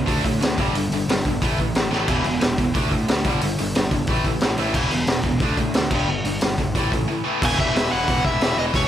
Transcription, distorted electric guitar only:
0.06 D3 A3 D4
0.24 D3 A3
0.41 D3 A3
0.58 G2 D3 G3
0.75 G2 D3
0.93 G2 D3
1.09 G2 D3
1.26 G2 D3
1.42 A2 E3 A3
1.60 A2 E3
1.76 A2 E3
1.91 A2 E3 A3
2.08 E2 B2 E3
2.25 E2 B2
2.41 E2 B2
2.59 E2 B2
2.74 D3 A3 D4
2.92 D3 A3
3.09 D3 A3
3.25 G2 D3 G3
3.43 G2 D3
3.59 G2 D3
3.76 G2 D3
3.92 G2 D3
4.09 A2 E3 A3
4.26 A2 E3
4.43 A2 E3
4.58 A2 E3 A3
4.74 E2 B2 E3
4.91 E2 B2
5.08 E2 B2
5.25 E2 B2
5.42 D3 A3 D4
5.58 D3 A3
5.74 D3 A3
5.92 G2 D3 G3
6.08 G2 D3
6.25 G2 D3
6.42 G2 D3
6.58 G2 D3
6.75 A2 E3 A3
6.92 A2 E3
7.08 A2 E3
7.24 A2 E3 A3
7.42 E2 B2 E3
7.57 E2 B2 E3
7.74 E2 B2 E3
7.92 E2 B2 E3
8.07 E2 B2 E3
8.25 E2 B2 E3
8.41 E2 B2 E3
8.59 E2 B2 E3
8.74 E2 B2 E3

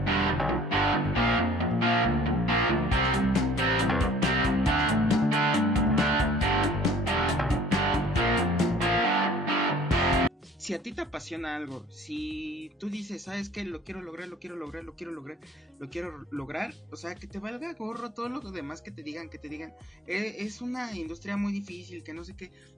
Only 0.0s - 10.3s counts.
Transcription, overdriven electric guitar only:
0.06 G2 D3 G3
0.27 G2 D3
0.49 G2 D3
0.71 G2 D3 G3
0.94 G2 D3
1.15 A#2 F3 A#3
1.38 A#2 F3
1.61 A#2 F3
1.82 A#2 F3 A#3
2.04 A#2 F3
2.26 A#2 F3
2.48 A#2 F3 A#3
2.70 A#2 F3
2.91 C3 G3 C4
3.13 C3 G3
3.35 C3 G3
3.58 C3 G3 C4
3.80 C3 G3
4.01 C3 G3
4.22 C3 G3 C4
4.45 C3 G3
4.66 D3 A3 D4
4.89 D3 A3
5.11 D3 A3
5.32 D3 A3 D4
5.54 D3 A3
5.76 D3 A3
5.98 D3 A3 D4
6.20 D3 A3
6.41 G2 D3 G3
6.63 G2 D3
6.85 G2 D3
7.06 G2 D3 G3
7.29 G2 D3
7.50 G2 D3
7.71 G2 D3 G3
7.94 G2 D3
8.16 A#2 F3 A#3
8.39 A#2 F3
8.60 A#2 F3
8.81 A#2 F3 A#3
9.04 G2 D3 G3
9.26 G2 D3
9.48 G2 D3 G3
9.70 G2 D3
9.91 F2 C3 F3

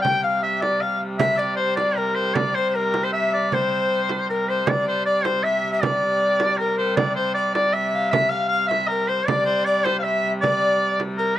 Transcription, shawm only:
0.02 G5
0.23 F5
0.43 E5
0.62 D5
0.81 F5
1.19 E5
1.37 D5
1.56 C5
1.76 D5
1.96 A#4
2.15 C5
2.34 D5
2.54 C5
2.69 C5
2.74 A#4
3.04 C5
3.13 E5
3.34 D5
3.54 C5
4.29 A#4
4.49 C5
4.69 D5
4.87 C5
5.05 D5
5.24 C5
5.44 E5
5.72 E5
5.82 D5
6.57 A#4
6.78 C5
6.96 D5
7.15 C5
7.34 D5
7.54 D5
7.73 E5
8.11 E5
8.30 F5
8.48 F5
8.68 E5
8.87 A#4
9.07 C5
9.26 D5
9.45 C5
9.65 D5
9.84 C5
9.99 E5 F5
10.41 D5
11.17 A#4

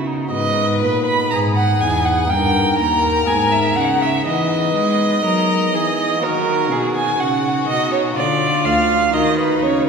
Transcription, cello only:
Already playing: C#3
0.33 G#2
0.82 A#2
1.32 G#2
1.81 E2
2.30 G2
2.79 D#2
3.28 G#2
3.76 C#3
4.26 E3
4.75 G#3
5.24 F#3
5.73 E3
6.22 D#3
6.71 B2
7.19 C#3
7.68 B2
8.17 D3
8.65 D2
9.14 D#3
9.63 C#3

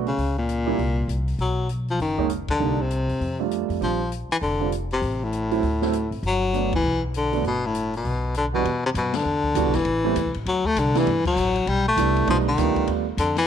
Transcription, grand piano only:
0.66 G3 A#3 D4 E4
2.18 G#3 A#3 C#4 D#4
2.59 G3 A#3 D4 D#4
3.39 G3 A3 D4 F4
3.81 G3 C4 D4 F4
4.60 G3 C4 D4 F4
5.51 F#3 A3 C4 E4
5.82 F#3 A3 C4 E4
6.53 F#3 A3 B3 D4
7.33 F#3 A3 B3 D4
8.53 E2 G3 B3 D4 F#4
9.55 E3 G3 B3 D4 F#4
10.04 G3 A3 B3 C4 E4
10.95 G3 A3 B3 D4 E4
11.97 G3 A3 B3 D4 E4
12.27 G3 A3 B3 D4 D#4
12.58 G3 A3 B3 D4 F4

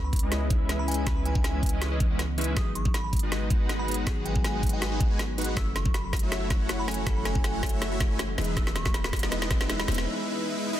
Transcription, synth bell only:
0.04 B5
0.79 B5
0.88 G#5
1.07 B5
1.17 B5
1.26 G#5
1.35 G#5
1.44 G#5
2.57 D#6
2.75 C#6
2.94 B5
3.04 B5
3.79 B5
4.25 G#5
4.44 G#5
4.73 G#5
5.57 E6
5.76 C#6
5.94 B5
6.04 B5
6.79 B5
6.88 G#5
7.06 B5
7.17 B5
7.25 G#5
7.35 G#5
7.44 G#5
8.57 E6
8.76 C#6
8.94 B5
9.04 B5
9.79 B5

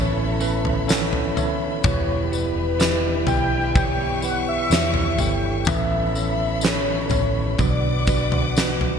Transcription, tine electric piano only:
Already playing: A2 E3 C#4 A4 B4 C#5
0.40 C#4 A4 B4 A5
0.87 C#4 A4 C#5 F#5
1.35 C#4 A4 C#5 E5
1.84 B2 E4 G4 B4
2.32 E4 G4 D5
2.79 E4 G4 D5
3.27 E4 G4 B4
3.74 E4 G4 C#5
4.23 E4 G4 B4
4.71 E4 G4 C#5
5.19 E4 G4 A4
5.67 A2 E3 C#4 A4 B4
6.15 C#4 A4 C#5
6.63 C#4 A4 C#5
7.10 C#4 A4 C#5
7.59 B2 F#3 D4 F#4 B4
8.07 D4 F#4 B4
8.57 D4 F#4 B4

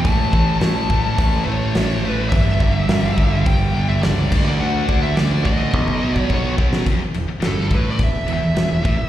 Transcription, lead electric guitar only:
0.01 A5
0.58 A5
1.16 A5
1.44 C#5
2.08 B4
2.29 E5
3.46 G5
3.88 E5
4.03 D5
4.45 D5
4.60 F#5
5.03 E5
5.16 D5
5.44 D#5
6.20 C#5
7.46 A4
7.75 B4
7.90 D5
8.04 E5
8.33 E5

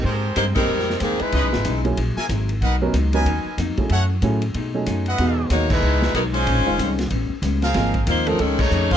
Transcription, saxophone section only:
0.37 A#3 D#4 G4 C5
0.55 G3 C4 D#4 A#4
1.01 D#3 A#3 C4 G#4
1.21 G#3 D#4 E4 B4
5.51 A#3 D#4 F#4 C#5
5.70 G#3 D#4 E4 B4
6.14 F#3 B3 D#4 A#4
6.33 G#3 C#4 F4 C5
8.08 A#3 D#4 F4 C5
8.28 F3 C4 D#4 A#4
8.40 D#3 G#3 C#4 A4
8.60 A3 D#4 G#4 C#5
8.92 A#3 F4 G#4 C5

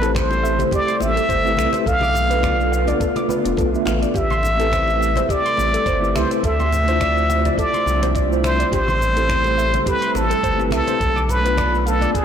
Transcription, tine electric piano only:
0.00 A3 C4 E4
0.04 G4 C5
1.43 A3 C4 E4 G4 B4
2.27 A3 B3 D4
2.33 F4 B4
3.27 A3 B3 D4 F4
3.32 D5
3.44 A3 B3 D4 F4 B4
3.72 A3 B3 D4 F4 E5
4.55 A3 C4 E4
4.61 G4 B4
6.00 A3 C4 E4 G4 B4
6.84 A3 D4
6.88 E4 F4 C5
8.29 A3 D4 E4 F4 C5
9.13 A3 C4 E4
9.19 G4 C5
10.57 A3 C4 E4 G4
10.61 B4
11.41 A3 B3
11.45 D4 F4 B4

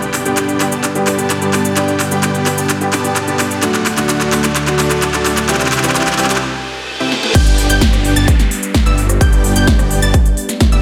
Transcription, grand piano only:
0.25 D3 G3 B3 G4
0.60 D3 G3 B3 G4
0.95 D3 G3 B3 G4
1.18 D3 G3 B3 G4
1.41 D3 G3 B3 G4
1.76 D3 G3 B3 G4
2.11 D3 G3 B3 G4
2.46 D3 G3 B3 G4
2.80 D3 G3 B3 G4
3.04 D3 G3 B3 G4
3.27 D3 G3 B3 G4
3.62 D3 F#3 A3 F#4
3.97 D3 F#3 A3 F#4
4.32 D3 F#3 A3 F#4
4.67 D3 F#3 A3 F#4
4.90 D3 F#3 A3 F#4
5.13 D3 F#3 A3 F#4
5.48 E3 G3 C4 G4
5.83 E3 G3 C4 G4
6.18 E3 G3 C4 G4

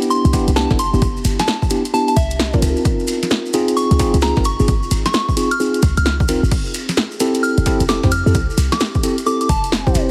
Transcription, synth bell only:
0.10 C6
0.56 A5
0.79 C6
1.40 A5
1.94 A5
2.08 A5
2.16 E5
3.77 C#6
4.23 A#5
4.45 C#6
5.06 C#6
5.14 C#6
5.51 F6
5.97 F6
6.06 F6
7.43 F6
7.89 D6
8.12 F6
8.72 D6
9.26 D6
9.41 D6
9.49 A5

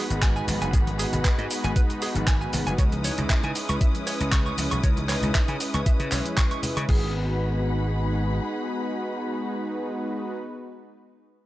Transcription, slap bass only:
0.10 G#1
0.48 G#1
0.61 F#1
0.73 G#1
1.12 G#1
1.38 G#2
1.64 G#1
2.15 G#1
2.53 G#1
2.67 F#1
2.78 C#2
3.18 C#2
3.44 C#3
3.69 C#2
4.20 C#2
4.58 C#2
4.72 B1
4.84 C#2
5.23 C#2
5.48 C#3
5.74 C#2
6.00 C#3
6.12 B1
6.77 C#3
6.89 G#1

